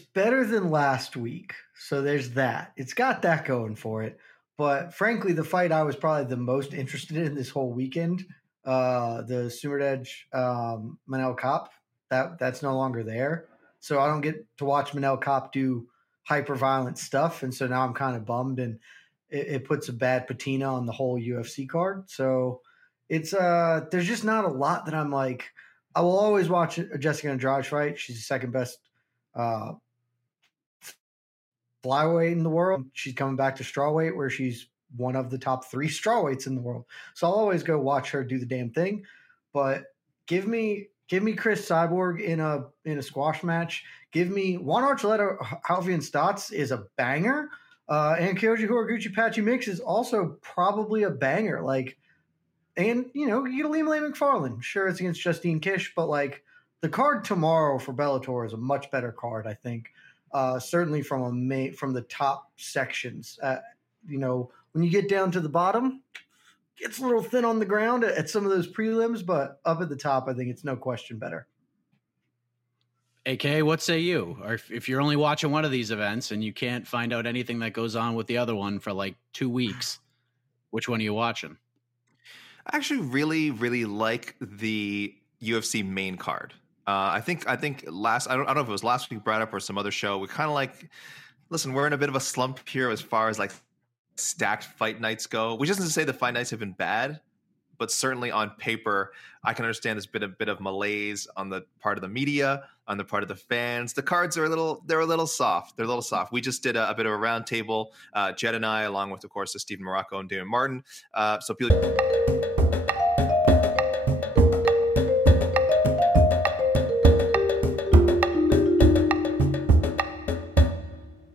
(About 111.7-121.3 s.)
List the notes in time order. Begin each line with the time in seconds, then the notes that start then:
Already playing: A#4
111.82 cowbell, djembe slap, djembe tone, high conga
111.96 C5, bombo rim, djembe slap
112.10 A#4, cowbell, djembe slap
112.27 djembe tone, high conga
112.43 cowbell, djembe slap
112.58 bombo low, djembe slap, high conga, low conga, djembe bass
112.73 cowbell, djembe slap, high conga, djembe tone
112.88 bombo rim, cowbell, djembe slap, high conga
112.96 F5 G5
113.04 djembe slap
113.18 cowbell, djembe slap, high conga, djembe tone
113.29 D#5 F5
113.34 djembe slap
113.45 D#5, bombo rim, bombo low, cowbell, low conga
113.49 djembe bass
113.63 bombo rim, cowbell, djembe slap, djembe tone
113.76 C5, bombo rim, djembe slap, high conga
113.94 cowbell
114.07 high conga, djembe tone
114.23 cowbell
114.36 A#4, bombo low, djembe slap, high conga, low conga, djembe bass
114.52 djembe slap, djembe tone
114.65 A#4, bombo rim, cowbell
114.82 bombo rim, djembe slap
114.96 bombo rim, cowbell, djembe tone, high conga
115.08 C5
115.26 bombo rim, bombo low, cowbell, djembe bass, low conga
115.41 bombo rim, cowbell, djembe slap, djembe tone
115.54 C5, bombo rim, djembe slap, high conga
115.69 D#5, cowbell
115.85 djembe tone, high conga
115.98 F5, cowbell
116.15 D#5, bombo low, djembe slap, high conga, low conga, djembe bass
116.31 cowbell, djembe slap, djembe tone
116.45 bombo rim, cowbell
116.59 C5, bombo rim, djembe slap
116.75 bombo rim, cowbell, high conga, djembe tone
116.89 A#4
117.03 A#4, bombo rim, bombo low, cowbell, low conga, djembe bass
117.19 bombo rim, cowbell, djembe slap, djembe tone
117.29 A#4
117.34 G4, bombo rim, djembe slap, high conga
117.49 cowbell
117.63 high conga, djembe tone
117.78 cowbell
117.87 G4
117.92 F4, bombo low, djembe slap, high conga, djembe bass, low conga
118.08 cowbell, djembe slap, djembe tone
118.23 bombo rim, cowbell
118.32 D#4 F4
118.38 bombo rim, djembe slap
118.50 G4, bombo rim, cowbell, high conga, djembe tone
118.66 F4
118.80 D#4, bombo rim, bombo low, cowbell, djembe bass, low conga
118.96 cowbell, djembe slap, djembe tone
119.11 bombo rim, djembe slap
119.25 cowbell, djembe slap, high conga
119.40 bombo rim, djembe slap, high conga, djembe tone
119.54 cowbell
119.69 bombo low, djembe slap, low conga, djembe bass
119.83 cowbell, djembe slap, djembe tone
119.98 bombo rim, cowbell
120.28 bombo rim, cowbell, djembe slap, djembe tone
120.43 djembe slap
120.57 bombo low, cowbell, low conga, djembe bass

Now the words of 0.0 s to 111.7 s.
better than last week. So there's that. It's got that going for it. But frankly, the fight I was probably the most interested in this whole weekend, uh, the Sumerdedge um, Manel Kape, that that's no longer there. So I don't get to watch Manel Kape do hyper violent stuff. And so now I'm kind of bummed and it, it puts a bad patina on the whole UFC card. So it's uh there's just not a lot that I'm like I will always watch a Jessica Andrade fight. She's the second best uh flyweight in the world. She's coming back to strawweight where she's one of the top three strawweights in the world. So I'll always go watch her do the damn thing. But give me give me Cris Cyborg in a in a squash match. Give me Juan Archuleta Raufeon Stots is a banger. Uh, and Kyoji Horiguchi Patchy Mix is also probably a banger. Like, and you know, you get Ilima Lei Macfarlane. Sure, it's against Justine Kish, but like the card tomorrow for Bellator is a much better card, I think. Uh, certainly from a ma- from the top sections. Uh, you know, when you get down to the bottom, gets a little thin on the ground at, at some of those prelims, but up at the top, I think it's no question better. AK, what say you? Or if, if, you're only watching one of these events and you can't find out anything that goes on with the other one for like two weeks, which one are you watching? I actually really, really like the UFC main card. Uh, I think I think last I don't, I don't know if it was last week brought up or some other show. We kind of like listen. We're in a bit of a slump here as far as like stacked fight nights go, which isn't to say the fight nights have been bad, but certainly on paper, I can understand there's been a bit of malaise on the part of the media, on the part of the fans. The cards are a little, they're a little soft. They're a little soft. We just did a, a bit of a roundtable, uh, Jed and I, along with, of course, Stephen Marrocco and Damon Martin. Uh, so people